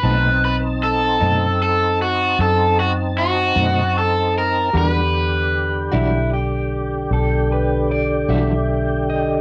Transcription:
<<
  \new Staff \with { instrumentName = "Grand piano" } { \time 12/8 \key e \minor \tempo 4. = 51 <c' dis'' a''>1. | <g' fis'' d'''>1. | }
  \new Staff \with { instrumentName = "Clean electric guitar" } { \time 12/8 \key e \minor r1. | r4. e'8 g'4 a'8 b'8 d''8 e''4 dis''8 | }
  \new Staff \with { instrumentName = "Overdriven electric guitar" } { \time 12/8 \key e \minor b'8 b'8 a'4 a'8 fis'8 a'8 fis'8 fis'4 a'8 ais'8 | b'2 r1 | }
  \new Staff \with { instrumentName = "Tonewheel organ" } { \time 12/8 \key e \minor <c' dis' a''>1. | <d g'>1. | }
  \new Staff \with { instrumentName = "Clean electric guitar" } { \time 12/8 \key e \minor <b, a c' dis'>8 r4 <b, a c' dis'>8 r2 r8 <b, a c' dis'>8 r4 | <e g d' fis'>8 r4 <e g d' fis'>8 r2 r8 <e g d' fis'>8 r4 | }
  \new Staff \with { instrumentName = "Fingered electric bass" } { \clef bass \time 12/8 \key e \minor b,,4. fis,4. fis,4. fis,4. | e,4. b,,4. b,,4. b,,4. | }
>>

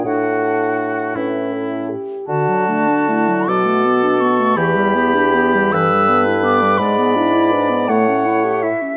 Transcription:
<<
  \new Staff \with { instrumentName = "Flute" } { \time 6/8 \key d \major \tempo 4. = 54 fis''4. r4. | a''4. d'''4 cis'''8 | b''4. e'''4 d'''8 | b''4. fis''4 e''8 | }
  \new Staff \with { instrumentName = "Oboe" } { \time 6/8 \key d \major fis'4. e'4 r8 | fis'4. a'4. | g'4. b'4. | d''4. cis''4 r8 | }
  \new Staff \with { instrumentName = "French horn" } { \time 6/8 \key d \major a'4. b'8 a'8 g'8 | fis'8 d'8 e'8 fis'4. | g'4. a'4. | gis'8 e'8 b'8 a'4 r8 | }
  \new Staff \with { instrumentName = "Clarinet" } { \time 6/8 \key d \major d'4. cis'4 r8 | d16 fis16 a16 d'16 a16 fis16 fis16 a16 b16 d'16 b16 a16 | e16 g16 b16 d'16 b16 g16 e16 g16 b16 e'16 b16 g16 | gis16 b16 d'16 e'16 d'16 b16 a16 cis'16 e'16 g'16 e'16 cis'16 | }
  \new Staff \with { instrumentName = "Bassoon" } { \clef bass \time 6/8 \key d \major a,4. a,4 r8 | d4. b,4. | e,4. g,4. | gis,4. a,4 r8 | }
>>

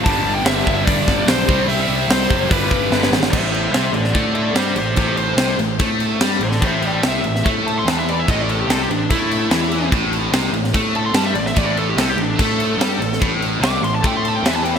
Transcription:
<<
  \new Staff \with { instrumentName = "Lead electric guitar" } { \time 4/4 \key a \minor \tempo 4 = 146 a''8. g''16 e''8 e''8 d''4 c''4 | e''4 c''4 b'4. r8 | <c'' e''>8 <c'' e''>8 <c'' e''>8 <a' d''>8 <a' d''>8 <a' d''>8 <g' c''>8 <g' c''>8 | <g' c''>8 c''4 r2 <a' d''>8 |
<c'' e''>8 <d'' g''>8 e''4 r8 a''16 c'''16 a''16 e''16 d''16 e''16 | dis''16 d''16 a'16 g'16 a'16 g'16 d'8 e'2 | r2 r8 a''16 c'''16 a''16 e''16 d''16 e''16 | d''16 d''16 a'16 g'16 a'16 g'16 d'8 a'2 |
r4 d'''8 c'''16 a''16 g''16 c'''16 a''16 g''16 e''16 a''16 g''16 e''16 | }
  \new Staff \with { instrumentName = "Distorted electric guitar" } { \clef bass \time 4/4 \key a \minor <g, d g b d'>2 <g, d g b d'>4. <c g c' e'>8~ | <c g c' e'>4. <c g c' e'>8 <g, d g b d'>2 | r1 | r1 |
r1 | r1 | r1 | r1 |
r1 | }
  \new Staff \with { instrumentName = "Distorted electric guitar" } { \clef bass \time 4/4 \key a \minor <g, d g>2.~ <g, d g>8 <c g c'>8~ | <c g c'>2 <g, d g>2 | a,4 c8 a,8 a4 g8 a,8 | a,4 c8 a,8 a4 g8 a,8 |
a,4 c8 a,8 a4 e4 | a,4 c8 a,8 a4 e4 | a,4 c8 a,8 a4 g8 a,8 | a,4 c8 a,8 a4 g8 a,8 |
a,4 c8 a,8 a4 e4 | }
  \new Staff \with { instrumentName = "Overdriven electric guitar" } { \clef bass \time 4/4 \key a \minor <g, d g>2.~ <g, d g>8 <c g c'>8~ | <c g c'>2 <g, d g>2 | a,4 c8 a,8 a4 g8 a,8 | a,4 c8 a,8 a4 g8 a,8 |
a,4 c8 a,8 a4 e4 | a,4 c8 a,8 a4 e4 | a,4 c8 a,8 a4 g8 a,8 | a,4 c8 a,8 a4 g8 a,8 |
a,4 c8 a,8 a4 e4 | }
  \new Staff \with { instrumentName = "Picked electric bass" } { \clef bass \time 4/4 \key a \minor g,,8 g,,8 g,,8 g,,8 g,,8 g,,8 b,,8 c,8 | c,8 c,8 c,8 fis,,8 g,,8 g,,8 g,,8 gis,,8 | a,,4 c,8 a,,8 a,4 g,8 a,,8 | a,,4 c,8 a,,8 a,4 g,8 a,,8 |
a,,4 c,8 a,,8 a,4 e,4 | a,,4 c,8 a,,8 a,4 e,4 | a,,4 c,8 a,,8 a,4 g,8 a,,8 | a,,4 c,8 a,,8 a,4 g,8 a,,8 |
a,,4 c,8 a,,8 a,4 e,4 | }
  \new DrumStaff \with { instrumentName = "Drums" } \drummode { \time 4/4 <hho bd>4 <hho sn>8 bd8 <hho bd>8 <bd sn>8 <hho sn>8 bd8 | hho4 <hho sn>8 bd8 <hho bd>8 bd8 sn16 sn16 sn16 sn16 | <cymc bd>8 cymc8 <cymc sn>8 cymc16 sn16 <cymc bd>8 cymc8 <cymc sn>8 cymc8 | <cymc bd>8 cymc8 <cymc sn>8 cymc8 <cymc bd>8 cymc8 <cymc sn>8 cymc16 sn16 |
<cymc bd>8 cymc8 <cymc sn>8 cymc16 sn16 <cymc bd>8 cymc8 <cymc sn>8 cymc8 | <cymc bd>8 cymc8 <cymc sn>8 cymc8 <cymc bd>8 cymc8 <cymc sn>8 cymc8 | <cymc bd>8 cymc8 <cymc sn>8 cymc16 sn16 <cymc bd>8 cymc8 <cymc sn>8 cymc16 sn16 | <cymc bd>8 cymc8 <cymc sn>8 cymc8 <cymc bd>8 cymc8 <cymc sn>8 cymc16 sn16 |
<cymc bd>8 cymc8 <cymc sn>8 cymc8 <cymc bd>8 cymc8 <cymc sn>8 cymc8 | }
>>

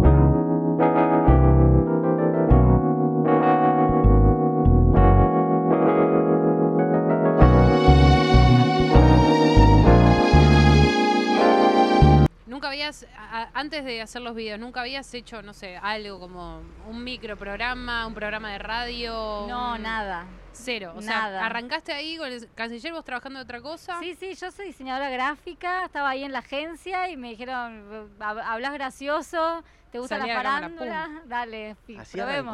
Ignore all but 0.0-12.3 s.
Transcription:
<<
  \new Staff \with { instrumentName = "Violin section" } { \time 4/4 \key fis \mixolydian \tempo 4 = 98 r1 | r1 | r1 | <fis' fis''>2~ <fis' fis''>8 <ais' ais''>4. |
<gis' gis''>2~ <gis' gis''>8 <g' g''>4. | }
  \new Staff \with { instrumentName = "Tine electric piano" } { \time 4/4 \key fis \mixolydian r2. <e' bes'>16 <g' c''>16 <a' d''>16 <bes' e''>16~ | <bes' e''>16 r2. r8. | r2. <cis'' fis''>16 <ais' dis''>16 <ais' e''>16 <gis' cis''>16~ | <gis' cis''>16 r2. r8. |
r1 | }
  \new Staff \with { instrumentName = "Tine electric piano" } { \time 4/4 \key fis \mixolydian <e b cis' dis' gis'>8. r8 <e b cis' dis' gis'>16 <e b cis' dis' gis'>8 <e bes c' d' g'>4. r8 | <dis ais b cis' fis'>8. r8 <dis ais b cis' fis'>16 <dis ais b cis' fis'>4. r4 | <e gis ais cis' fis'>8. r8 <e gis ais cis' gis'>16 <e gis ais cis' gis'>4. r4 | <dis ais b cis' fis'>4. r4 <dis ais b cis' d' dis'>4 r8 |
<gis ais c' d' eis'>4. r4 <gis ais c' d' eis'>4 r8 | }
  \new Staff \with { instrumentName = "Fretless electric bass" } { \clef bass \time 4/4 \key fis \mixolydian cis,8 r4. c,4 r4 | b,,8 r2 gis,,8 r8 e,,8 | fis,,8 r2. r8 | b,,8 r16 cis,8 r16 b,,16 b,16 r8 b,,8 r8 gis,,8 |
ais,,8 r16 d,4 r4. r16 d,8 | }
>>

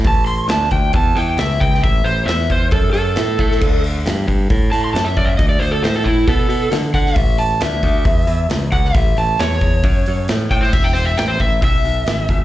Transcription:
<<
  \new Staff \with { instrumentName = "Electric slide guitar" } { \time 4/4 \key a \mixolydian \tempo 4 = 135 a''8 c'''8 a''8 g''8 a''8 g''8 e''8 g''8 | e''8 c''8 e''8 c''8 a'8 a'4.~ | a'8 r2 a''16 c'''16 a''16 e''16 d''16 e''16 | dis''16 d''16 c''16 a'16 c''16 a'16 e'8 a'4 r8 fis''8 |
e''8 a''8 e''2 r8 fis''8 | e''8 a''8 cis''2 r8 g''16 c''16 | e''16 g''16 c''16 e''16 g''16 c''16 e''8 e''2 | }
  \new Staff \with { instrumentName = "Picked electric bass" } { \clef bass \time 4/4 \key a \mixolydian a,,4 d,8 d,8 e,8 e,8 cis,8 cis,8 | a,,8 a,,8 e,8 e,8 fis,8 fis,8 a,8 a,8 | d,4 g,8 g,8 a,8 a,8 fis,8 fis,8 | d,8 d,8 a,8 a,8 b,8 b,8 d8 d8 |
a,,4 d,8 d,8 e,8 e,8 cis,8 cis,8 | a,,8 a,,8 e,8 e,8 fis,8 fis,8 a,8 a,8 | e,,4 a,,8 a,,8 b,,8 b,,8 gis,,8 gis,,8 | }
  \new DrumStaff \with { instrumentName = "Drums" } \drummode { \time 4/4 <hho bd>8 hho8 <hho sn>8 <hho bd>8 <hho bd>8 hho8 <hho sn>8 <hho bd>16 sn16 | <hho bd>8 hho8 <hho sn>16 sn16 <hho bd>8 <hho bd>8 hho8 <hho sn>8 <hho bd>16 sn16 | <cymc bd>8 hho8 <hho sn>8 <hho bd>8 <hho bd>8 hho8 <hho sn>8 <hho bd>8 | <hho bd>8 hho8 <hho sn>8 <hho bd>8 <hho bd>8 hho8 <hho sn>8 <hho bd>16 sn16 |
<hho bd>8 hho8 <hho sn>8 <hho bd>8 <hho bd>8 hho8 <hho sn>8 <hho bd>16 sn16 | <hho bd>8 hho8 <hho sn>16 sn16 <hho bd>8 <hho bd>8 hho8 <hho sn>8 <hho bd>16 sn16 | <cymc bd>8 hho8 <hho sn>8 <hho bd>8 <hho bd>8 hho8 <hho sn>8 <hho bd>8 | }
>>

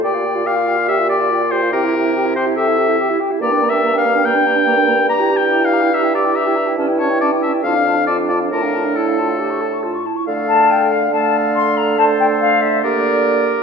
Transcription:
<<
  \new Staff \with { instrumentName = "Flute" } { \time 4/4 \key c \mixolydian \tempo 4 = 142 g''16 f''16 g''16 f''16 g''16 f''16 g''16 f''16 g''16 f''16 g''16 f''16 g''16 f''16 g''16 f''16 | g''16 e''16 g''16 e''16 g''16 e''16 g''16 e''16 g''16 e''16 g''16 e''16 g''16 e''16 g''16 e''16 | \key d \minor bes''16 g''16 bes''16 g''16 bes''16 g''16 bes''16 g''16 bes''16 g''16 bes''16 g''16 bes''16 g''16 bes''16 g''16 | bes''16 g''16 bes''16 g''16 bes''16 g''16 bes''16 g''16 bes''16 g''16 bes''16 g''16 bes''16 g''16 bes''16 g''16 |
a''16 g''16 a''16 g''16 a''16 g''16 a''16 g''16 a''16 f''16 a''16 f''16 a''16 f''16 a''16 f''16 | a''16 f''16 a''16 f''16 a''16 f''16 a''16 f''16 a''16 cis'''16 a''16 cis'''16 a''16 cis'''16 a''16 cis'''16 | f''8 a''8 g''8 f''8 a''4 c'''8 bes''8 | a''8 g''8 f''8 e''8 d''4. r8 | }
  \new Staff \with { instrumentName = "Oboe" } { \time 4/4 \key c \mixolydian d''4 f''4 e''8 d''4 c''8 | bes'4. c''8 e''4. r8 | \key d \minor \tuplet 3/2 { d''4 e''8~ e''8 f''4 } g''2 | \tuplet 3/2 { bes''4 g''8~ g''8 f''4 } e''8 d''8 e''4 |
r8 cis''8 d''8 e''8 f''4 d''8 d''8 | bes'4 a'2 r4 | f''2 f''2 | c''2 bes'2 | }
  \new Staff \with { instrumentName = "French horn" } { \time 4/4 \key c \mixolydian g'4 f'4 g'4 f'4 | e'4 g'4 a'4 g'4 | \key d \minor bes'2~ bes'8 r8 bes'4 | g'4 e'4 g'2 |
e'2 d'4 f'4 | d'2.~ d'8 r8 | a2 a2 | a2 bes2 | }
  \new Staff \with { instrumentName = "Clarinet" } { \time 4/4 \key c \mixolydian g'16 f'16 g'16 f'16 g'16 f'16 g'16 f'16 g'16 f'16 g'16 f'16 g'16 f'16 g'16 f'16 | g'16 e'16 g'16 e'16 g'16 e'16 g'16 e'16 g'16 e'16 g'16 e'16 g'16 e'16 g'16 e'16 | \key d \minor bes16 d'16 bes16 d'16 bes16 d'16 bes16 d'16 bes16 d'16 bes16 d'16 bes16 d'16 bes16 d'16 | g'16 e'16 g'16 e'16 g'16 e'16 g'16 e'16 g'16 e'16 g'16 e'16 g'16 e'16 g'16 e'16 |
cis'16 e'16 cis'16 e'16 cis'16 e'16 cis'16 e'16 f'16 d'16 f'16 d'16 f'16 d'16 f'16 d'16 | f'16 d'16 f'16 d'16 e'8 f'8 g'8 a'8 f'8 e'8 | a'2 a'2 | a'2 g'2 | }
  \new Staff \with { instrumentName = "Bassoon" } { \clef bass \time 4/4 \key c \mixolydian bes,1 | c2.~ c8 r8 | \key d \minor g,1~ | g,1 |
g,2 f,2 | a,2.~ a,8 r8 | d1~ | d1 | }
>>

